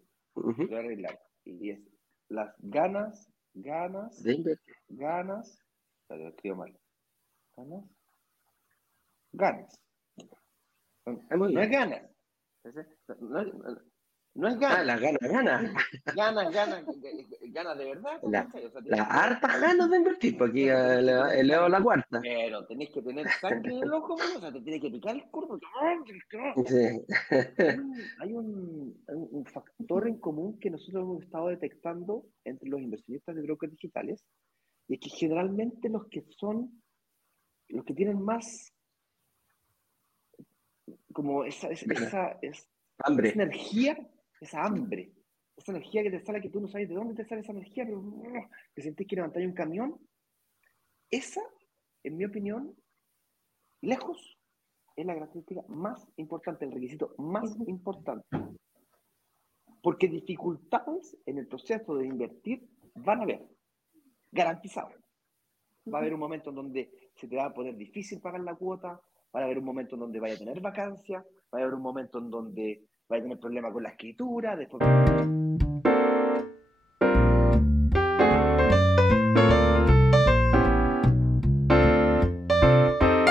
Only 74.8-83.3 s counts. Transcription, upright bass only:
74.84 75.06 C3 medium
75.07 75.55 D#3 loud
75.60 75.75 D3 medium
77.15 77.52 A#1 medium
77.53 77.91 D2 medium
77.92 78.30 F2 medium
78.31 78.69 D2 medium
78.70 79.08 F#2 medium
79.10 79.48 A2 medium
79.49 79.87 D2 medium
79.87 80.25 C2 medium
80.26 80.64 A#1 medium
80.65 80.90 A1 medium
80.91 muted upright bass stroke soft
81.04 81.42 B1 loud
81.43 81.81 C#2 medium
81.83 82.21 D2 medium
82.22 82.60 F2 medium
82.62 82.86 C3 medium
82.87 muted upright bass stroke soft
83.01 83.31 F2 medium

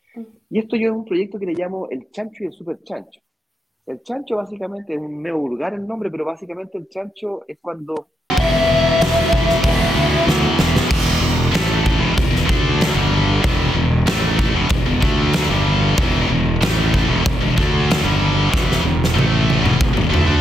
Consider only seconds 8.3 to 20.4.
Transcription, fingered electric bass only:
8.37 8.58 E1 loud
8.69 8.89 E1 medium
8.99 9.20 E1 medium
9.33 9.53 E1 loud
9.64 9.84 E1 loud
9.95 10.15 D2 medium
10.27 10.47 D2 medium
10.59 10.79 E1 medium
10.91 11.20 E1 medium
11.21 11.50 E1 medium
11.53 11.97 A1 medium
12.01 12.15 E1 medium
12.18 12.30 E1 medium
12.30 12.46 E1 medium
12.49 12.93 D2 medium
12.95 13.39 G1 medium
13.44 13.73 E1 medium
13.74 14.04 E1 medium
14.06 14.51 A1 medium
14.54 14.69 E1 medium
14.70 14.85 E1 medium
14.85 15.01 E1 medium
15.03 15.47 D2 medium
15.50 15.94 G1 medium
15.98 16.27 E1 medium
16.29 16.59 E1 medium
16.62 17.06 A1 medium
17.09 17.24 E1 medium
17.26 17.40 E1 medium
17.40 17.55 E1 medium
17.58 18.02 D2 medium
18.04 18.49 G1 medium
18.54 18.83 E1 medium
18.85 19.14 E1 medium
19.15 19.60 A1 medium
19.64 19.79 E1 medium
19.80 19.95 E1 medium
19.96 20.10 E1 medium
20.11 20.26 D2 medium
20.28 20.41 D2 medium

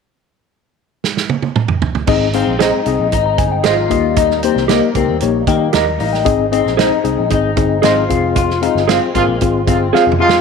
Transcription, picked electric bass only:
2.08 2.42 G#1 loud
2.47 2.70 A#1 medium
2.86 2.98 C2 medium
3.00 3.11 A#1 medium
3.13 3.36 G#1 medium
3.38 3.61 G1 medium
3.65 3.88 G#1 medium
3.91 4.48 D#2 medium
4.56 4.79 C2 medium
4.95 5.07 C#2 medium
5.09 5.20 D#2 medium
5.22 5.45 A#1 medium
5.47 5.70 D#3 medium
5.75 5.97 D#2 medium
6.00 6.23 A1 medium
6.26 6.60 G#1 loud
6.66 6.89 A#1 medium
7.04 7.16 C2 medium
7.19 7.30 A#1 medium
7.32 7.54 G#1 medium
7.57 7.80 G1 medium
7.84 8.07 G#1 medium
8.10 8.67 F1 medium
8.75 8.98 G1 medium
9.15 9.26 G#1 medium
9.27 9.39 A#1 medium
9.42 9.64 G#1 medium
9.67 9.90 G1 medium
9.94 muted picked electric bass stroke soft
10.07 10.18 F1 medium
10.21 10.41 F2 medium

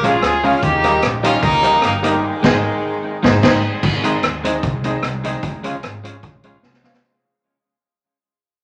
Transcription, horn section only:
0.05 0.22 F4 medium
0.05 0.22 G#4 medium
0.23 0.42 F4 medium
0.23 0.43 G#4 loud
0.44 0.63 C#4 medium
0.44 0.63 F4 medium
0.62 1.03 D#4 medium
0.62 1.03 G4 loud
1.23 1.41 C#4 medium
1.23 1.41 F4 medium
1.43 1.80 A#3 medium
1.43 1.80 D#4 loud
1.83 1.93 A#3 medium
1.83 1.93 D#4 medium
2.05 3.39 D#3 medium
2.05 3.39 G#3 medium

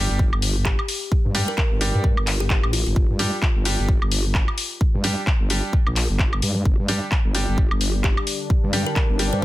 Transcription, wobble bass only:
0.10 0.31 G1 loud
0.33 0.64 G1 medium
0.66 0.77 G1 loud
1.25 1.46 G2 loud
1.71 1.92 G1 loud
1.94 2.15 G2 loud
2.17 2.48 G1 medium
2.50 2.61 G1 loud
2.64 2.85 A1 loud
2.87 2.95 G1 loud
2.96 3.08 G1 loud
3.10 3.31 G2 loud
3.56 3.77 G1 loud
3.79 4.00 G1 loud
4.02 4.33 G1 loud
4.35 4.46 G1 loud
4.94 5.15 G2 loud
5.40 5.61 G1 loud
5.87 6.08 A#1 loud
6.10 6.41 G1 loud
6.42 6.64 G2 medium
6.65 6.77 G1 loud
6.79 7.00 G2 loud
7.25 7.46 G1 loud
7.48 7.69 G1 loud
7.71 8.02 G1 medium
8.04 8.15 G1 loud
8.64 8.84 G2 loud
9.10 9.31 G1 loud
9.33 9.45 G2 loud

